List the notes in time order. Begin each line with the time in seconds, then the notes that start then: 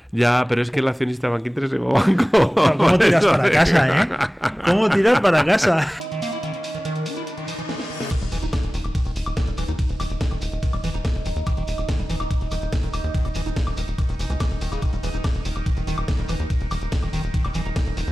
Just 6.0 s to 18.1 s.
Already playing: D#4 D#5, riser
6.01 closed hi-hat, shekere
6.12 D#3, closed hi-hat, shekere
6.22 A#3, open hi-hat, shekere
6.33 E4, closed hi-hat, shekere
6.43 D#3, closed hi-hat, shekere
6.54 closed hi-hat, shekere
6.64 open hi-hat, shekere
6.75 D#3, closed hi-hat, shekere
6.85 D#3, closed hi-hat, shekere
6.96 closed hi-hat, shekere
7.06 D#4, open hi-hat, shekere
7.17 E4, closed hi-hat, shekere
7.27 closed hi-hat, reverse cymbal, shekere
7.38 D#3, closed hi-hat, shekere
7.48 E3, open hi-hat, shekere
7.59 E3, closed hi-hat, shekere
7.69 E3, snare
7.80 snare
7.90 D#3
8.00 C#3, snare
8.11 D#3 D#4 D#5, kick, closed hi-hat, crash, ride, impact, high woodblock, shekere
8.21 D#1 G3, closed hi-hat, shekere
8.32 D#1 E3, open hi-hat, shekere
8.42 D#1 D#4, closed hi-hat, shekere
8.53 kick, snare, closed hi-hat, ride, high woodblock, shekere
8.63 D#1, closed hi-hat, shekere
8.74 D#1 D#3, open hi-hat, shekere
8.84 D#1, closed hi-hat, high woodblock, shekere
8.95 D#3, kick, closed hi-hat, ride, shekere
9.05 D#1 D#3, closed hi-hat, shekere
9.16 D#1, open hi-hat, shekere
9.26 D#1, closed hi-hat, high woodblock, shekere
9.37 D#3, kick, snare, closed hi-hat, ride, shekere
9.47 D#1 G3, closed hi-hat, shekere
9.57 D#1 E3, open hi-hat, high woodblock, shekere
9.68 D#2 D#4, closed hi-hat, shekere
9.79 kick, closed hi-hat, ride, shekere
9.89 D#1, closed hi-hat, shekere
10.00 D#1 D#3, open hi-hat, high woodblock, shekere
10.10 D#1, closed hi-hat, shekere
10.21 D#3, kick, snare, closed hi-hat, ride, shekere
10.31 D#1 D#3, closed hi-hat, high woodblock, shekere
10.41 D#1, open hi-hat, shekere
10.52 D#1, closed hi-hat, shekere
10.63 D#3, kick, closed hi-hat, ride, shekere
10.73 D#1 G3, closed hi-hat, high woodblock, shekere
10.84 D#1 E3, open hi-hat, shekere
10.94 D#1 D#4, closed hi-hat, shekere
11.05 kick, snare, closed hi-hat, ride, high woodblock, shekere
11.15 D#1, closed hi-hat, shekere
11.25 D#1 D#3, open hi-hat, shekere
11.36 D#2, closed hi-hat, shekere
11.46 D#3, kick, closed hi-hat, ride, high woodblock, shekere
11.57 D#1 D#3, closed hi-hat, shekere
11.68 D#1, open hi-hat, shekere
11.78 D#1, closed hi-hat, high woodblock, shekere
11.88 D#3, kick, snare, closed hi-hat, ride, shekere
11.99 D#1 G3, closed hi-hat, shekere
12.10 D#1 E3, open hi-hat, shekere
12.20 D#1 D#4, closed hi-hat, high woodblock, shekere
12.31 kick, closed hi-hat, ride, shekere
12.41 D#1, closed hi-hat, shekere
12.51 D#1 D#3, open hi-hat, high woodblock, shekere
12.62 D#1, closed hi-hat, shekere
12.73 D#3, kick, snare, closed hi-hat, ride, shekere
12.83 D#1 D#3, closed hi-hat, shekere
12.93 D#1, open hi-hat, high woodblock, shekere
13.04 D#2, closed hi-hat, shekere
13.14 D#3, kick, closed hi-hat, ride, shekere
13.25 D#1 G3, closed hi-hat, high woodblock, shekere
13.35 D#1 E3, open hi-hat, shekere
13.46 D#1 D#4, closed hi-hat, shekere
13.56 kick, snare, closed hi-hat, ride, shekere
13.67 D#1, closed hi-hat, high woodblock, shekere
13.77 D#1 D#3, open hi-hat, shekere
13.88 D#1, closed hi-hat, shekere
13.98 D#3, kick, closed hi-hat, ride, high woodblock, shekere
14.09 D#1 D#3, closed hi-hat, shekere
14.19 E1 E3, open hi-hat, shekere
14.30 C#2 E3, closed hi-hat, shekere
14.40 E3, kick, snare, closed hi-hat, ride, high woodblock, shekere
14.51 D#1, closed hi-hat, shekere
14.61 D#1 D#3, open hi-hat, shekere
14.72 D#1 C#3, closed hi-hat, high woodblock, shekere
14.81 D#3 A#4, kick, closed hi-hat, ride, high woodblock, shekere
14.92 D#1 G3, closed hi-hat, shekere
15.03 D#1 E3, open hi-hat, shekere
15.14 D#1 D#4, closed hi-hat, shekere
15.24 kick, snare, closed hi-hat, ride, high woodblock, shekere
15.35 D#1, closed hi-hat, shekere
15.45 D#1 D#3, open hi-hat, shekere
15.56 D#1, closed hi-hat, high woodblock, shekere
15.66 D#3, kick, closed hi-hat, ride, shekere
15.76 D#1 D#3, closed hi-hat, shekere
15.87 D#1 D#3, open hi-hat, shekere
15.97 D#1, closed hi-hat, high woodblock, shekere
16.08 D#3, kick, snare, closed hi-hat, ride, shekere
16.18 D#1 G3, closed hi-hat, shekere
16.28 D#1 E3, open hi-hat, high woodblock, shekere
16.40 D#2 D#4, closed hi-hat, shekere
16.50 kick, closed hi-hat, ride, shekere
16.60 D#1, closed hi-hat, shekere
16.71 D#1 D#3, open hi-hat, high woodblock, shekere
16.82 D#1, closed hi-hat, shekere
16.92 D#3, kick, snare, closed hi-hat, ride, shekere
17.02 D#1 D#3, closed hi-hat, high woodblock, shekere
17.13 D#1 D#3, open hi-hat, shekere
17.24 D#1, closed hi-hat, shekere
17.34 D#3, kick, closed hi-hat, ride, shekere
17.45 D#1 G3, closed hi-hat, high woodblock, shekere
17.54 D#1 E3, open hi-hat, shekere
17.66 D#1 D#4, closed hi-hat, shekere
17.76 kick, snare, closed hi-hat, ride, high woodblock, shekere
17.87 D#1, closed hi-hat, shekere
17.97 D#1 D#3, open hi-hat, shekere
18.07 D#2, closed hi-hat, shekere